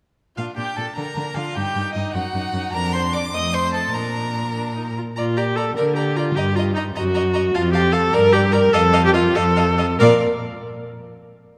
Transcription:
0.36 A#2 D4 F4 F5
0.56 A#2 D4 G4 G5
0.76 A#2 D4 A4 A5
0.96 D3 D4 A#4 A#5
1.16 D3 D4
1.35 D3 D4 F4 F5
1.55 G2 D#4 G4 G5
1.75 G2 D#4
1.93 G2 D#4 D#5
2.13 F#2 D#4 F#4 F#5
2.34 F#2 D#4
2.53 F#2 D#4
2.72 F2 D4 A#4 A#5
2.93 C5 C6
3.13 D5 D6
3.33 F2 A3 D#5 D#6
3.54 C5 C6
3.74 A4 A5
3.94 A#2 D4 A#4 A#5
4.55 D4
4.76 D#4
4.97 F4
5.16 A#2 F4 D5 A#5
5.37 G4 D5 A#5
5.56 A4 D5 A#5
5.76 D3 A#4 D5 A#5
5.96 G4 D5 A#5
6.16 F4 D5 A#5
6.36 G2 G4 D#5 A#5
6.55 F4 D#5 A#5
6.74 D#4 D#5 A#5
6.94 F#2 F#4 D#5 A#5
7.14 D#5 A#5
7.33 D#5 A#5
7.54 F2 F4 F5 A5
7.73 G4 F5 A5
7.92 A4 F5 A5
8.13 G2 A#4 D5 A#5
8.33 G4 D5 A#5
8.52 A#4 D5 A#5
8.73 F2 A4 D#5 F5
8.93 D#5 F5
9.05 G4
9.14 F4 D#5 F5
9.35 F2 A4 D#5 F5
9.56 D#5 F5
9.78 D#5 F5
9.99 A#2 A#4 D5 F5

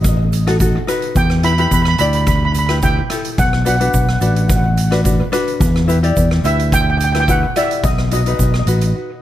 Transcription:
Already playing: A1 D#4 F#4 B4
0.02 D#5, kick, cross-stick, closed hi-hat, shaker
0.09 D#5
0.17 D#5
0.32 closed hi-hat, shaker
0.47 D#4 F#4 A4, cross-stick, closed hi-hat
0.60 D#4 F#4 A4, kick, closed hi-hat, shaker
0.87 D#4 F#4 B4, cross-stick, closed hi-hat, shaker
1.02 closed hi-hat
1.15 E2 G5, kick, closed hi-hat, shaker
1.30 cross-stick
1.43 E4 G4 B4 B5, closed hi-hat
1.52 B5
1.58 E4 G4 B4 B5, closed hi-hat
1.67 E2 B5
1.71 B5, kick, closed hi-hat, shaker
1.82 B5, cross-stick
1.88 B5
1.98 D2 E4 G4 D5 B5, closed hi-hat, shaker
2.06 B5
2.13 B5, closed hi-hat
2.21 B5
2.27 B5, kick, cross-stick, closed hi-hat, shaker
2.36 B5
2.45 B5
2.52 B5, closed hi-hat, shaker
2.59 B5
2.67 E4 G4 B4 B5, cross-stick, closed hi-hat
2.82 E4 G4 B4 G5, kick, closed hi-hat, shaker
3.10 E4 G4 A4, cross-stick, closed hi-hat, shaker
3.25 closed hi-hat
3.38 B1 F#5, kick, closed hi-hat, shaker
3.53 cross-stick
3.65 D4 F#4 B4 F#5, closed hi-hat, shaker
3.76 D4 F#5
3.80 F#4 B4 F#5, closed hi-hat
3.90 B1 F#5, kick, closed hi-hat, shaker
3.97 F#5
4.05 F#5, cross-stick
4.13 F#5
4.20 A1 D4 F#4 B4 F#5, closed hi-hat, shaker
4.27 F#5
4.35 F#5, closed hi-hat
4.42 F#5
4.48 F#5, kick, cross-stick, closed hi-hat, shaker
4.56 F#5
4.64 F#5
4.77 closed hi-hat, shaker
4.91 D4 F#4 B4, cross-stick, closed hi-hat
5.04 D4 F#4 B4, kick, closed hi-hat, shaker
5.32 D4 F#4 B4, cross-stick, closed hi-hat, shaker
5.48 closed hi-hat
5.60 E2, kick, closed hi-hat, shaker
5.76 cross-stick
5.88 E4 G4 B4, closed hi-hat, shaker
6.03 E4 G4 D5, closed hi-hat
6.17 E2, kick, closed hi-hat, shaker
6.31 cross-stick
6.44 D2 E4 G4 B4 E5, closed hi-hat, shaker
6.60 closed hi-hat
6.72 G5, kick, cross-stick, closed hi-hat, shaker
6.81 G5
6.90 G5
6.98 G5, closed hi-hat, shaker
7.04 G5
7.13 E4 G4 B4 G5, cross-stick, closed hi-hat
7.20 G5
7.28 E4 G4 B4 F#5, kick, closed hi-hat, shaker
7.56 E4 G4 D5 E5, cross-stick, closed hi-hat, shaker
7.71 closed hi-hat
7.83 B1 D#5, kick, closed hi-hat, shaker
7.98 cross-stick
8.11 D#4 F#4 B4 D#5, closed hi-hat, shaker
8.21 D#5
8.26 D#4 F#4 B4 D#5, closed hi-hat
8.37 B1 D#5, kick, closed hi-hat, shaker
8.43 D#5
8.52 D#5, cross-stick
8.59 D#5
8.66 A1 D#4 F#4 B4, closed hi-hat, shaker
8.81 closed hi-hat

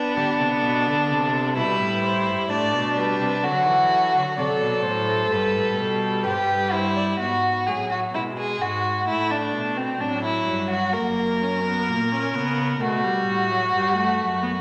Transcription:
Already playing: B3 D4 B4
0.16 D3 G4
0.40 C3 A4
0.63 B2
0.86 D3
1.10 C3
1.56 B2 G3 E4 B4
1.79 A2
2.04 C5
2.26 G2
2.50 A2 A3 D4 D5
2.73 B2
2.96 G3 B4
3.20 C3
3.43 D3 F#3 F#4 A4
3.67 E3
4.14 D3
4.37 C3 A4 D5
4.61 B2
4.83 A2 C5
5.32 G2 G3 B4
5.55 A2
5.78 B2 A4
6.23 G2 G4 B4
6.30 C5
6.37 B4
6.73 E4 C5
6.96 D5
7.20 G#2 B3 F#4
7.67 A2 F#3 G#4
7.91 F#4
8.15 B2 G#3 E4
8.38 G#4
8.61 G#2 F#4
9.08 A2 A3 E4
9.31 D4
9.55 B2
9.78 C4
10.01 A2 F#3 D4
10.24 E4
10.48 G2
10.71 F#4
10.93 F#2 A#3 A#4
11.42 C#4
11.65 B3
11.88 A#2 A#3
12.12 C#4
12.34 C#3 B3
12.80 B2 A3 F#4
13.03 G3
13.27 A2
13.50 F#3
13.73 G2 G3
13.96 A3
14.20 F#2
14.43 B3

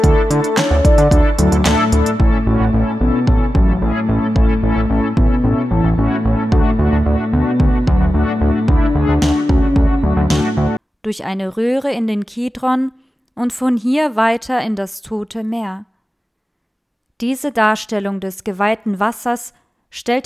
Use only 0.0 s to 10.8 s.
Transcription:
Already playing: A4
0.04 D2 D4 E4 A4, kick, closed hi-hat
0.30 D3 D4 E4 A4, closed hi-hat
0.44 closed hi-hat
0.57 D4 E4 A4 C#5, snare, clap, closed hi-hat
0.71 D2
0.84 D4 E4 A4 D5, kick, closed hi-hat
0.98 D3, closed hi-hat
1.11 D2 D4 E4 A4, kick, closed hi-hat
1.38 D2 F#3 D4 E4 A4, closed hi-hat
1.52 D2, closed hi-hat
1.65 D2 A3 D4 E4 A4, snare, clap, closed hi-hat
1.92 D2 D4 E4 A4, closed hi-hat
2.06 closed hi-hat
2.19 A1 A3 C#4 E4 A4, kick
2.46 A1 C#4 E4 F#4
2.60 A1
2.74 A1 C#4 E4 A4
3.01 A1 B3 C#4 E4 A4
3.27 A1 C#4 E4 A4, kick
3.54 A1 F#3 C#4 E4 A4, kick
3.68 A1
3.81 A1 A3 C#4 E4 G#4
4.09 A1 C#4 E4 A4
4.35 A1 A3 C#4 E4 A4, kick
4.63 A1 C#4 E4 A4
4.76 A1
4.90 A1 C#4 E4 A4
5.17 A1 B3 C#4 E4 A4, kick
5.44 A1 C#4 E4 A4
5.71 A1 E3 C#4 E4 A4
5.84 A1
5.98 A1 A3 C#4 E4 F#4
6.25 A1 C#4 E4 A4
6.52 D2 A3 D4 F#4, kick
6.79 D2 A3 D4 F#4
6.92 D2
7.06 D2 A3 D4 F#4
7.33 D2 A3 B3 D4 F#4
7.60 D2 A3 D4 F#4, kick
7.87 D2 F#3 A3 D4 F#4, kick
8.00 D2
8.14 D2 A3 D4 F#4
8.41 D2 A3 D4 F#4
8.68 D2 A3 D4 E4, kick
8.95 D2 A3 D4 G#4
9.09 D2
9.22 D2 A3 D4 F#4, snare
9.49 D2 A3 C#4 D4 F#4, kick
9.76 D2 A3 D4 F#4, kick
10.03 D2 F#3 A3 D4 F#4
10.17 D2
10.30 D2 A3 D4 F#4, snare
10.57 D2 A3 D4 F#4

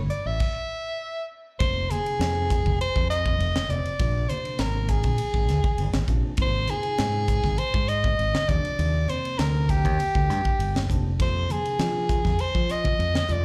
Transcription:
0.10 D5, muted fingered electric bass stroke, hi-hat pedal, ride
0.26 A1 E5
0.40 kick, crash
1.59 F1 C3 F3 A#3 D#4 C5, kick, ride
1.90 C3 F3 A#3 D#4 G#4, hi-hat pedal, ride, high conga
2.06 ride
2.19 F2, snare, ride
2.50 kick, hi-hat pedal, ride, low conga
2.66 F1, kick, high conga
2.81 C5, ride
2.96 F2, kick
3.10 D#5, snare, hi-hat pedal, ride
3.26 kick, high conga, low conga
3.38 F1, ride
3.56 snare, high conga
3.68 F1 C3 F3 A#3 C4 D5, hi-hat pedal, ride, low conga
3.85 muted fingered electric bass stroke, ride
3.99 A#1 C3 F3 A#3 D4, kick, ride
4.28 C3 F3 A#3 D4 C5, hi-hat pedal, ride, high conga
4.45 ride
4.59 G#1 A#4, snare, ride
4.88 G#4, kick, hi-hat pedal, ride, low conga
5.03 A#1, kick, ride, high conga
5.18 ride
5.34 G#1, kick
5.49 D2, snare, hi-hat pedal, ride
5.64 kick, high conga, low conga
5.78 G#1, ride
5.93 G#1, snare, high conga
6.08 A#1 C3 F3 A#3 D4, kick, hi-hat pedal, ride, low conga
6.37 G#1 C3 F3 A#3 D#4, kick, ride
6.42 C5
6.67 C3 F3 A#3 D#4 G#4, hi-hat pedal, ride, high conga
6.83 ride
6.98 G#2, snare, ride
7.28 kick, hi-hat pedal, ride, low conga
7.44 G#1, kick, snare, high conga
7.58 C5, ride
7.74 G#2, kick
7.88 D#5, hi-hat pedal, ride
8.04 kick, high conga, low conga
8.19 G#1, ride
8.34 snare, high conga
8.48 D#2 C3 F3 A#3 D4 D5, kick, hi-hat pedal, ride, low conga
8.65 ride
8.79 D#2, ride
9.08 C3 F3 A#3 C4 C5, hi-hat pedal, ride, high conga
9.25 ride
9.38 D2 A#4, snare, ride
9.69 G4, kick, hi-hat pedal, ride, low conga
9.84 D#2, kick, ride, high conga
9.99 ride, high conga
10.15 D2, kick
10.30 G2, snare, hi-hat pedal, ride
10.45 muted fingered electric bass stroke, kick, high conga, low conga
10.59 G1, ride
10.75 snare, high conga
10.89 F1 C3 F3 A#3 D4, kick, hi-hat pedal, ride, low conga
11.19 F2 C3 F3 A#3 D#4 C5, kick, ride
11.49 C3 F3 A#3 D4 G#4, hi-hat pedal, ride, high conga
11.65 ride
11.79 F3, snare, ride
12.09 kick, hi-hat pedal, ride, low conga
12.24 F2, kick, snare, high conga
12.39 C5, ride
12.55 F3, kick
12.69 D#5, snare, hi-hat pedal, ride
12.84 kick, high conga, low conga
12.99 F2, ride
13.14 snare, high conga
13.28 F2 C3 F3 A#3 F4 D5, hi-hat pedal, ride, low conga

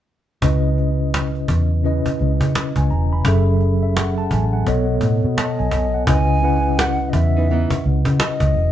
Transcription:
0.42 C#2 C#3 C#4 E4 B4 D#5, cajon bass
0.78 cajon slap
1.00 cajon slap
1.14 cajon slap
1.35 cajon slap
1.48 E2, cajon bass
1.83 C#3 C#4 E4 B4 D#5, cajon slap
2.06 cajon bass
2.19 C#2, cajon slap
2.41 C#3, cajon bass
2.55 cajon slap
2.76 C#2 G#5, cajon bass, cajon slap
2.90 E1 A#5, cajon slap
3.13 B5
3.25 F#1 F#3 C#4 G#4 A4 E5, cajon bass
3.61 cajon slap
3.82 E5, cajon slap
3.96 F#5, cajon slap
4.17 A5, cajon slap
4.31 A1 G#5, cajon bass
4.53 F#5
4.65 B1 B2 B3 A4 C#5 D#5, cajon bass
5.01 A2, cajon bass
5.23 B2, cajon slap
5.37 D#5 A5, cajon slap
5.59 B1 G#5, cajon slap
5.71 B1, cajon bass
5.94 F#5
6.07 C#2 C#3 C#4 E4 B4 D#5 G#5, cajon bass
6.42 C#3 C#4 E4 B4 F#5, cajon slap
6.65 cajon slap
6.79 F#5, cajon slap
7.00 cajon slap
7.10 D#5 E5, cajon bass
7.14 E2
7.36 E3 B3 D#4
7.50 E3 B3 D#4, cajon slap
7.70 cajon bass
7.84 C#2, cajon slap
8.05 C#3, cajon bass
8.20 D#5, cajon slap
8.40 C#2, cajon bass, cajon slap
8.54 E1, cajon slap

